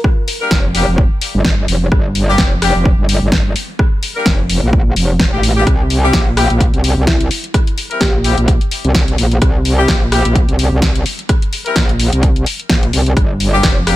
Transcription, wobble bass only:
0.51 F1
0.88 F1
1.35 G1
1.68 F1
1.92 G1
2.39 F1
2.75 F1
2.99 G1
3.22 G1
4.26 F1
4.63 A#1
4.96 F1
5.33 A1
5.67 C2
6.14 A#1
6.50 A#1
6.74 C2
6.97 C2
8.01 A#1
8.38 A#1
8.85 C2
9.18 A#1
9.42 C2
9.89 A#1
10.25 A#1
10.48 C2
10.72 C2
11.76 A#1
12.13 C2
12.70 A#1
12.93 C2
13.17 G1
13.64 F1

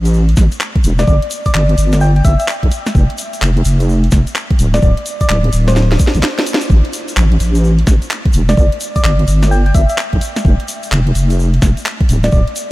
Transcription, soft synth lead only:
0.99 D5
1.07 D5
1.46 D5
1.54 D5
2.01 G5
2.16 G5
2.25 E5
2.40 E5
4.74 D5
4.83 D5
5.21 D5
5.29 D5
5.68 C5
5.76 C5
8.49 D5
8.57 D5
8.96 D5
9.04 D5
9.51 G5
9.66 G5
9.75 E5
9.90 E5
12.24 D5
12.32 D5

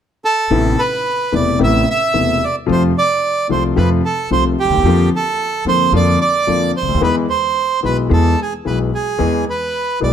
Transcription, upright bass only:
0.50 A1
1.33 E1
1.61 A1
2.14 E1
2.69 F2
3.50 C2
3.77 F2
4.31 C2
4.65 D2
4.70 D#2
4.77 E2
4.84 F2
5.65 F2
5.93 F2
6.48 F2
6.82 C#2
6.88 D2
6.95 D#2
7.02 E2
7.84 B1
8.11 E2
8.66 B1
9.20 E2
10.02 B1

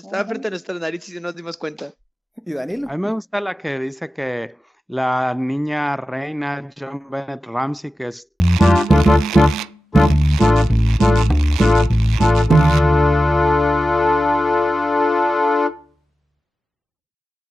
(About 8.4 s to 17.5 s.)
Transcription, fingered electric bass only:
Already playing: F2
8.61 F2
8.90 D2
9.05 D2
9.35 D2
9.95 D2
10.10 D2
10.40 A1
10.70 A1
11.00 A1
11.30 D2
11.60 A1
11.90 A1
12.20 A1
12.50 D2

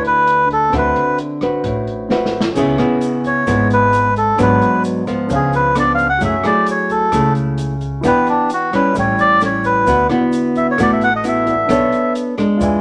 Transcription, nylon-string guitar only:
Already playing: D3 D4 E4 B4
0.73 D3 C4 F#4 B4
1.42 C4 F#4 B4
1.65 A2
2.10 C4 F#4 B4
2.56 C#3 B3 E4 G#4
2.79 B3 E4 G#4
3.47 G#2 B3 E4 G#4
4.38 G#2 F#3 B3 D4
5.07 F3 B3
5.30 C#3
5.76 F3 B3 D4
6.21 F#3 A3 E4 G#4
6.45 A3 E4 G#4
7.12 C#3 A3 E4 G#4
8.04 E3 B3 D4 G4
8.73 G3 C#4 E4
8.96 A2
9.42 G3 C#4 E4
9.87 D3 B3 E4 F#4
10.10 B3 E4 F#4
10.79 A3 B3 E4 F#4
11.24 B3 E4 F#4
11.69 B3 D4 A4 C#5
12.38 G#3 D4
12.61 E3

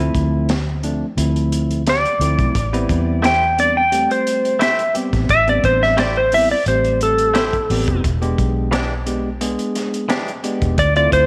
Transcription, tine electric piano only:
0.00 F3 A3 C4 E4
0.83 F3 A3 C4 D4
1.17 F3 A3 C4 E4
2.21 F3 A3 C4 E4
2.73 G3 B3 C4 E4
3.58 G3 B3 C4 D4
3.92 G3 A3 C4 G4
4.95 G3 B3 C4 G4
5.47 G3 B3 C4 D4
6.33 G3 B3 C4 E4
6.68 G3 A3 C4 G4
7.70 G3 B3 C4 G4
8.22 G#3 B3 D4 G4
9.06 G#3 B3 D4 G4
9.41 G#3 B3 D4 G#4
10.44 G#3 B3 D4 G4
10.96 A3 C4 E4 F4

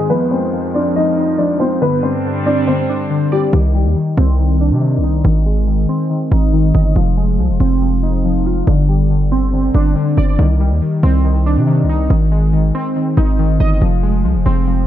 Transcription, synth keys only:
Already playing: D#3 G#3 C4 D#4 D#5
0.11 F3
0.32 G#3
0.53 F3
0.74 C4
0.96 F3
1.17 D#4
1.39 F3
1.60 F4
1.82 D3
2.03 G3
2.25 D3
2.46 C4
2.67 D3
2.89 D4
3.10 D3
3.32 D5
3.53 D#3
3.75 G3
3.96 D#3
4.18 C4
4.39 D#3
4.61 D4
4.81 D#3
5.03 D#4
5.25 D#3
5.46 G#3
5.67 D#3
5.89 C4
6.10 D#3
6.31 D#4
6.53 D#3
6.74 D#5
6.96 F3
7.17 G#3
7.39 F3
7.60 C4
7.82 F3
8.03 D#4
8.25 F3
8.46 F4
8.67 D3
8.89 G3
9.10 D3
9.32 C4
9.53 D3
9.75 D4
9.96 D3
10.18 D5
10.39 D#3
10.60 G3
10.82 D#3
11.03 C4
11.25 D#3
11.46 D4
11.67 D#3
11.89 D#4
12.10 D#3
12.32 G#3
12.53 D#3
12.75 C4
12.96 D#3
13.17 D#4
13.39 D#3
13.60 D#5
13.82 F3
14.03 G#3
14.25 F3
14.46 C4
14.67 F3

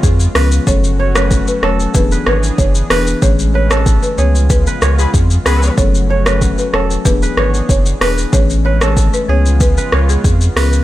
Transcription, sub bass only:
0.03 F2
0.35 C#2
0.67 F#1
1.63 E1
1.95 E1
2.27 G#1
2.58 F#1
2.90 E1
3.22 A1
4.18 C#2
4.82 C#2
5.14 F2
5.46 C#2
5.78 F#1
6.74 E1
7.05 E1
7.37 G#1
7.69 F#1
8.01 E1
8.33 A1
9.29 C#2
9.93 C#2
10.24 F2
10.56 C#2

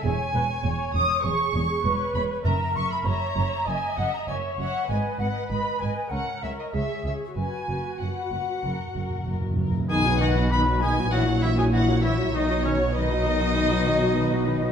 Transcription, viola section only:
0.03 G#4
0.33 B4
0.64 C#5
1.24 G#4
1.84 B4
2.45 A#4
3.05 C#5
3.67 D#5
4.29 C#5
4.90 B4
6.12 A#4
6.74 G#4
7.37 F#4
9.89 D#3 D#4
10.04 F#3 F#4
10.19 D#3 D#4
10.35 F#3 F#4
10.51 D#3 D#4
10.66 F#3 F#4
10.81 D#3 D#4
10.97 F#3 F#4
11.11 E3 E4
11.26 F#3 F#4
11.41 E3 E4
11.57 F#3 F#4
11.73 E3 E4
11.88 F#3 F#4
12.03 E3 E4
12.18 F#3 F#4
12.33 D#3 D#4
12.48 F#3 F#4
12.64 D#3 D#4
12.79 F#3 F#4
12.94 D#3 D#4
13.10 F#3 F#4
13.25 D#3 D#4
13.40 F#3 F#4
13.55 D#3 D#4
13.71 F#3 F#4
13.86 D#3 D#4
14.02 F#3 F#4
14.17 D#3 D#4
14.31 F#3 F#4
14.47 D#3 D#4
14.62 F#3 F#4

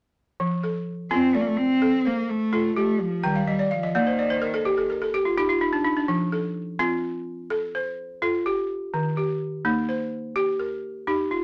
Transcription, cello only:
1.11 C4
1.35 A3
1.41 A#3
1.47 A3
1.57 C4
2.06 A#3
2.29 A3
2.77 A3
3.01 F3
3.25 G3
3.49 G3
3.66 G3
3.72 F3
3.97 D#3

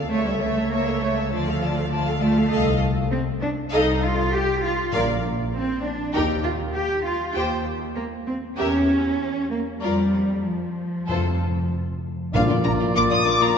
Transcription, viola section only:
Already playing: A4
0.11 C#5
0.25 A4
0.40 C#5
0.55 A4
0.70 C#5
0.86 A4
1.01 C#5
1.16 A4
1.31 F4
1.47 A4
1.61 F4
1.77 A4
1.92 F4
2.07 A4
2.22 F4
2.37 A4
2.52 A4
3.72 A4
4.92 A#4
6.14 G4
7.35 G4
8.56 G4
9.82 F4
11.09 F4

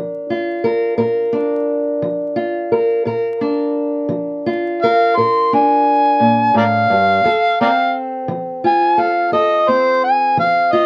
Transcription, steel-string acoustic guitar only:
Already playing: F3 D4 A#4
0.30 F4
0.64 A#4
0.97 A#2 A#4
1.32 D4
2.02 F3
2.36 F4
2.72 A#4
3.06 A#2 A#4
3.41 D4
4.09 F3
4.46 F4
4.84 A#4
5.17 A#2 A#4
5.53 D4
6.20 A#2
6.54 A2
6.90 G2
7.24 F2 A4
7.61 C4
8.28 F3
8.64 F4
8.97 A4
9.32 F2 A4
9.68 C4
10.37 F3
10.73 F4

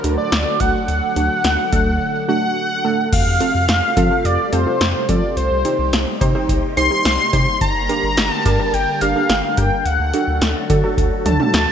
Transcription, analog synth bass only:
0.04 D2
0.32 D2
0.60 C2
0.88 D2
1.16 D2
1.44 D2
1.73 D2
1.86 D2
3.13 F2
3.26 F2
3.55 F2
3.69 F2
3.97 F3
4.25 F2
4.53 F2
4.81 F2
5.09 F3
5.37 C2
5.51 C2
5.79 C2
5.93 C2
6.21 C3
6.49 C2
6.77 C2
7.05 C2
7.33 C3
7.61 G1
7.75 G1
8.03 G1
8.17 G1
8.46 G2
8.74 G1
9.02 G1
9.29 G1
9.58 G2
9.86 D2
10.00 D2
10.28 D2
10.42 D2
10.70 D3
10.98 D2
11.26 D2
11.54 D2

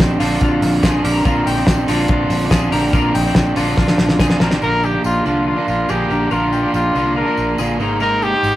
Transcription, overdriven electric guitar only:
Already playing: F3 C4 D4
0.20 D3 F3 C4 D4
0.83 D3 F3 C4 D4
1.04 D3 F3 C4 D4
1.25 A#2 D3 F3 C4 D4
1.56 F3 C4 D4
1.87 D3 F3 C4 D4
2.50 D3 F3 C4 D4
2.71 D3 F3 C4 D4
2.93 A#2 D3 F3 C4 D4
3.25 F3 C4 D4
3.56 D3 F3 C4 D4
4.19 D3 F3 C4 D4
4.40 D3 F3 C4 D4
4.62 A#2 D3 F3 A#3 D4
4.93 F3 A#3 D4
5.25 D3 F3 A#3 D4
5.56 F3 A#3 D4
5.88 D3 F3 A#3 D4
6.09 D3 F3 A#3 D4
6.31 A#2 D3 F3 A#3 D4
6.62 F3 A#3 D4
6.94 D3 F3 A#3 D4
7.26 F3 A#3 D4
7.58 D3 F3 A#3 D4
7.80 A#3 D#4 G#4 C5
8.01 G#3 A#3 D#4 G#4 C5
8.32 D#4 C5

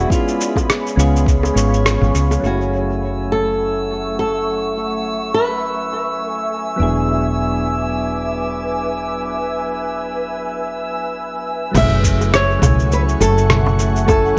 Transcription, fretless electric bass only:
0.97 C#2
1.56 G#1
2.01 G#1
2.15 C#2
2.43 F#1
6.80 E1
11.75 F#1
12.62 C#2
13.20 F#1

